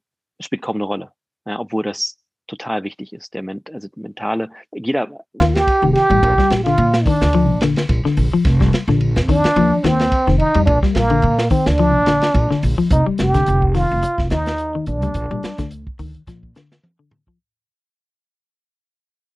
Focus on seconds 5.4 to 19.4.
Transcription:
5.40 5.63 D#2 medium
5.40 5.61 D#3 medium
5.40 5.56 F4 loud
5.40 snare medium
5.40 ride bell medium
5.54 5.92 G4 loud
5.54 snare medium
5.54 ride bell medium
5.67 kick medium
5.67 ride bell medium
5.82 5.93 F1 medium
5.82 6.04 D#3 medium
5.93 6.61 G4 loud
5.93 snare soft
5.93 ride bell medium
6.10 6.21 A1 medium
6.10 6.20 G3 medium
6.10 ride bell medium
6.23 6.36 A#1 loud
6.23 kick medium
6.23 ride bell medium
6.38 6.60 G3 medium
6.38 muted upright bass stroke soft
6.38 kick medium
6.38 snare soft
6.50 6.75 A#1 medium
6.50 snare medium
6.50 ride bell medium
6.64 6.88 D3 medium
6.64 7.07 F4 loud
6.64 snare soft
6.64 ride bell medium
6.78 7.02 A#2 loud
6.78 ride bell medium
6.94 snare medium
7.05 7.28 D#3 medium
7.05 7.61 D4 medium
7.05 kick medium
7.05 open hi-hat medium
7.21 7.49 D2 medium
7.21 snare medium
7.33 7.56 F3 medium
7.33 ride bell medium
7.49 7.73 A#1 medium
7.61 7.84 D3 medium
7.61 snare medium
7.61 ride bell medium
7.76 snare medium
7.76 ride bell medium
7.89 8.03 A#1 medium
7.89 kick medium
7.89 ride bell medium
8.05 8.27 D3 medium
8.05 muted upright bass stroke soft
8.05 snare soft
8.17 8.31 A#1 medium
8.17 open hi-hat medium
8.33 8.43 F3 medium
8.33 muted upright bass stroke soft
8.45 8.69 F1 loud
8.45 kick loud
8.45 snare soft
8.45 ride bell medium
8.60 8.82 G3 medium
8.60 kick medium
8.60 snare soft
8.73 snare medium
8.73 ride bell medium
8.88 9.17 A#1 loud
8.88 9.10 D3 medium
8.88 snare soft
9.01 ride bell medium
9.16 9.40 F2 medium
9.16 snare medium
9.28 9.50 D#3 medium
9.28 9.85 D4 loud
9.28 kick medium
9.28 open hi-hat medium
9.44 muted upright bass stroke soft
9.44 snare medium
9.44 ride bell medium
9.56 9.70 D#2 loud
9.56 9.78 F3 loud
9.56 ride bell medium
9.84 10.08 D#2 medium
9.84 10.06 D#3 medium
9.84 10.38 C4 loud
9.84 snare medium
9.84 ride bell medium
9.99 snare medium
9.99 ride bell medium
10.12 kick medium
10.12 ride bell medium
10.27 10.38 F1 medium
10.27 10.49 D#3 medium
10.27 snare soft
10.38 10.65 D#4 loud
10.38 ride bell medium
10.54 10.66 F2 medium
10.54 10.65 G3 medium
10.54 ride bell medium
10.66 10.81 A#1 loud
10.66 10.79 D4 loud
10.66 kick loud
10.66 ride bell medium
10.83 11.05 G3 medium
10.83 muted upright bass stroke soft
10.83 kick medium
10.83 snare soft
10.94 11.20 A#1 medium
10.94 11.47 A#3 loud
10.94 snare medium
10.94 ride bell medium
11.10 11.32 D3 medium
11.10 ride bell medium
11.22 11.48 A#2 loud
11.22 ride bell medium
11.38 snare medium
11.50 11.73 D#3 medium
11.50 11.69 C4 medium
11.50 kick medium
11.50 open hi-hat medium
11.66 11.95 D2 medium
11.66 12.63 D4 loud
11.66 snare medium
11.78 12.01 F3 medium
11.78 ride bell soft
11.95 12.19 A#1 medium
12.06 12.29 D3 medium
12.06 snare medium
12.06 ride bell medium
12.21 snare medium
12.21 ride bell medium
12.34 12.48 A#1 medium
12.34 kick medium
12.34 ride bell medium
12.51 12.72 D3 medium
12.51 muted upright bass stroke soft
12.51 snare soft
12.63 12.77 A#1 medium
12.63 open hi-hat medium
12.78 12.88 F3 medium
12.78 muted upright bass stroke soft
12.90 13.04 F1 medium
12.90 13.05 D#4 medium
12.90 kick medium
12.90 closed hi-hat medium
13.06 13.28 G3 medium
13.06 muted upright bass stroke soft
13.18 13.44 F1 medium
13.18 13.72 G4 loud
13.18 snare medium
13.18 closed hi-hat medium
13.34 13.56 D3 medium
13.34 kick medium
13.34 snare soft
13.34 closed hi-hat medium
13.46 13.85 F1 medium
13.46 closed hi-hat medium
13.62 kick medium
13.74 13.96 D#3 medium
13.74 14.28 F4 loud
13.74 snare soft
13.74 open hi-hat medium
13.91 14.02 F1 medium
14.02 muted clean electric guitar stroke medium
14.02 closed hi-hat medium
14.18 14.29 F1 medium
14.18 kick medium
14.18 snare soft
14.30 14.80 D#2 medium
14.30 14.53 D#3 medium
14.30 14.83 D#4 loud
14.30 snare medium
14.30 closed hi-hat medium
14.46 snare medium
14.46 closed hi-hat medium
14.58 closed hi-hat medium
14.75 14.97 D#3 medium
14.86 15.03 A#1 medium
14.86 15.68 D4 medium
14.86 closed hi-hat medium
15.02 15.14 D2 medium
15.02 15.13 G3 medium
15.02 closed hi-hat soft
15.14 15.28 A#1 loud
15.14 kick medium
15.14 closed hi-hat medium
15.31 15.42 A#1 medium
15.31 15.53 G3 medium
15.43 muted upright bass stroke soft
15.43 snare medium
15.43 closed hi-hat soft
15.58 15.83 D2 medium
15.58 15.80 D3 medium
15.58 kick medium
15.58 snare soft
15.58 closed hi-hat soft
15.71 closed hi-hat medium
15.87 kick medium
15.99 16.13 D2 medium
15.99 16.21 D#3 medium
15.99 open hi-hat medium
16.14 muted upright bass stroke soft
16.14 closed hi-hat medium
16.27 16.52 A#2 medium
16.27 16.49 F3 medium
16.27 kick medium
16.27 snare soft
16.27 closed hi-hat medium
16.43 kick medium
16.55 16.78 D3 medium
16.55 snare medium
16.55 closed hi-hat soft
16.72 snare medium
16.83 high tom soft
16.99 17.21 D3 medium
17.11 mid tom medium
17.27 17.37 F3 medium
17.27 kick medium

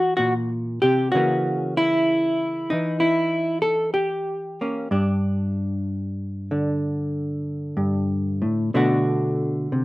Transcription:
0.00 1.11 E3 soft
0.00 0.16 F#4 medium
0.17 0.83 A#2 medium
0.17 0.33 F#4 medium
0.82 1.14 C3 medium
0.82 1.11 G4 medium
1.12 2.72 C#3 medium
1.12 2.71 E3 soft
1.12 1.77 F#4 medium
1.16 4.60 A#3 soft
1.16 2.70 C#4 soft
1.77 2.99 E4 medium
2.70 4.87 E3 medium
2.70 3.95 D#4 medium
3.00 3.61 E4 medium
3.62 3.93 A4 medium
3.94 8.74 G4 medium
4.61 4.88 A#3 soft
4.61 4.88 C#4 soft
4.91 7.76 G2 medium
4.91 8.71 D4 soft
6.51 8.73 D3 medium
7.77 8.43 G2 medium
8.42 8.74 A2 medium
8.74 9.72 B2 medium
8.74 9.85 D3 medium
8.74 9.85 A3 medium
8.74 9.85 D4 soft
8.74 9.85 F#4 medium
9.72 9.85 C3 medium

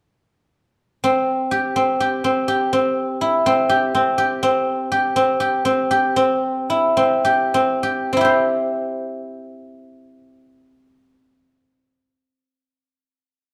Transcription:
1.04 1.75 C4 medium
1.51 2.00 G4 medium
1.76 2.24 C4 medium
2.00 2.48 G4 medium
2.24 2.72 C4 medium
2.48 3.69 G4 medium
2.73 3.46 C4 medium
3.21 5.82 E4 medium
3.46 3.94 C4 medium
3.69 4.18 G4 medium
3.95 4.42 C4 medium
4.18 4.91 G4 medium
4.43 5.16 C4 medium
4.92 5.40 G4 medium
5.16 5.65 C4 medium
5.40 5.90 G4 medium
5.65 6.16 C4 medium
5.91 7.24 G4 medium
6.16 6.96 C4 medium
6.70 8.16 E4 medium
6.97 7.54 C4 medium
7.25 7.83 G4 medium
7.54 8.12 C4 medium
7.83 8.20 G4 medium
8.13 11.45 C4 medium
8.17 11.49 E4 medium
8.21 11.53 G4 medium
8.21 11.57 C5 soft

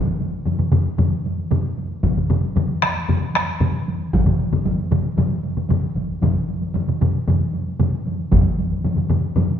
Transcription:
0.08 taiko high soft
0.20 taiko high soft
0.45 taiko low-mid medium
0.45 taiko mid medium
0.45 taiko high medium
0.59 taiko low-mid medium
0.59 taiko mid medium
0.59 taiko high soft
0.72 taiko low-mid medium
0.72 taiko mid medium
0.72 taiko high soft
0.86 taiko high soft
0.98 taiko low-mid medium
0.98 taiko mid medium
0.98 taiko high medium
1.13 taiko high soft
1.26 taiko high soft
1.38 taiko high soft
1.51 taiko low-mid medium
1.51 taiko mid medium
1.51 taiko high medium
1.65 taiko high soft
1.77 taiko high soft
1.91 taiko high soft
2.03 taiko medium
2.03 taiko low-mid medium
2.03 taiko mid medium
2.03 taiko high medium
2.17 taiko low-mid medium
2.17 taiko mid medium
2.17 taiko high soft
2.29 taiko low-mid medium
2.29 taiko mid medium
2.29 taiko high soft
2.43 taiko high soft
2.56 taiko low-mid medium
2.56 taiko mid medium
2.56 taiko high medium
2.69 taiko high soft
2.82 taiko rim medium
2.82 taiko high medium
2.96 taiko high soft
3.09 taiko low-mid medium
3.09 taiko mid medium
3.09 taiko high medium
3.22 taiko high soft
3.35 taiko rim medium
3.35 taiko high soft
3.48 taiko high soft
3.60 taiko low-mid medium
3.60 taiko mid medium
3.60 taiko high medium
3.74 taiko high soft
3.87 taiko high soft
4.00 taiko high soft
4.13 taiko medium
4.13 taiko high medium
4.26 taiko low-mid medium
4.26 taiko mid medium
4.26 taiko high soft
4.39 taiko high medium
4.52 taiko low-mid medium
4.52 taiko mid medium
4.52 taiko high soft
4.65 taiko medium
4.65 taiko high medium
4.79 taiko high soft
4.91 taiko low-mid medium
4.91 taiko mid medium
4.91 taiko high medium
5.05 taiko high soft
5.17 taiko low-mid medium
5.17 taiko mid medium
5.17 taiko high medium
5.31 taiko high soft
5.44 taiko high soft
5.57 taiko low-mid medium
5.57 taiko mid medium
5.57 taiko high soft
5.69 taiko low-mid medium
5.69 taiko mid medium
5.69 taiko high medium
5.83 taiko high soft
5.95 taiko medium
5.95 taiko high soft
6.09 taiko high soft
6.22 taiko medium
6.22 taiko low-mid medium
6.22 taiko mid medium
6.22 taiko high medium
6.35 taiko high soft
6.48 taiko high soft
6.62 taiko high soft
6.74 taiko low-mid medium
6.74 taiko mid medium
6.74 taiko high medium
6.88 taiko low-mid medium
6.88 taiko mid medium
6.88 taiko high soft
7.01 taiko low-mid medium
7.01 taiko mid medium
7.01 taiko high medium
7.14 taiko high soft
7.28 taiko low-mid medium
7.28 taiko mid medium
7.28 taiko high medium
7.41 taiko high soft
7.53 taiko high soft
7.67 taiko high soft
7.80 taiko low-mid medium
7.80 taiko mid medium
7.80 taiko high medium
7.93 taiko high soft
8.06 taiko high soft
8.19 taiko high soft
8.32 taiko medium
8.32 taiko low-mid medium
8.32 taiko mid medium
8.32 taiko high medium
8.59 taiko high medium
8.72 taiko high soft
8.84 taiko low-mid medium
8.84 taiko mid medium
8.84 taiko high medium
8.97 taiko low-mid medium
8.97 taiko mid medium
8.97 taiko high soft
9.10 taiko low-mid medium
9.10 taiko mid medium
9.10 taiko high soft
9.24 taiko high soft
9.36 taiko low-mid medium
9.36 taiko mid medium
9.36 taiko high medium
9.51 taiko high soft

